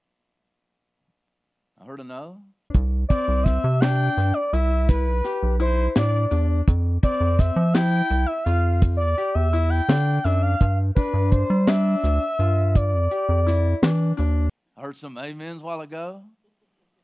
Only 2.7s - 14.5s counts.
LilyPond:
<<
  \new Staff \with { instrumentName = "Analog synth lead" } { \time 11/8 \key f \lydian \tempo 4 = 84 r8 d''8 e''8 g''8. d''16 e''8 b'4 c''8 d''8. r16 | r8 d''8 e''8 g''8. e''16 f''8 r16 d''8 e''8 g''8. e''16 f''16~ | f''16 r16 b'8 c''8 e''4. d''2 r8 | }
  \new Staff \with { instrumentName = "Grand piano" } { \time 11/8 \key f \lydian r8 c'4 d'4 e'4 g'8 e'8 d'8 d'8 | r8 c'4 e'4 f'4 g'8 e'8 d'8 d'8 | r8 d'4 d'4 f'4 g'8 e'8 d'8 d'8 | }
  \new Staff \with { instrumentName = "Analog synth bass" } { \clef bass \time 11/8 \key f \lydian c,8 r16 c,8 c8. g,16 r16 c,8. b,,16 r16 b,,8. a,8 e,8 | f,8 r16 f,8 f8. c,16 r16 f,8. e,16 r16 e,8. d8 fis,8 | g,8 r16 g,8 g8. d,16 r16 g,8. f,16 r16 f,8. e8 ees,8 | }
  \new DrumStaff \with { instrumentName = "Drums" } \drummode { \time 11/8 <hh bd>8 <hh bd>8 <hh bd sn>8 <hh sn>8 <hh sn>8 hh8 <hh bd sn>8 <hh sn>8 hh8 <hh sn>8 hh8 | <hh bd>8 <hh bd>8 <hh bd sn>8 <hh sn>8 hh8 hh8 <hh bd>8 hh8 hh8 <hh sn>8 <hh sn>8 | <hh bd>8 <hh bd>8 <hh bd>8 <hh sn>8 <hh sn>8 hh8 <hh bd>8 hh8 <hh sn>8 <hh sn>8 hh8 | }
>>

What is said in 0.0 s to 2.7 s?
I heard a no.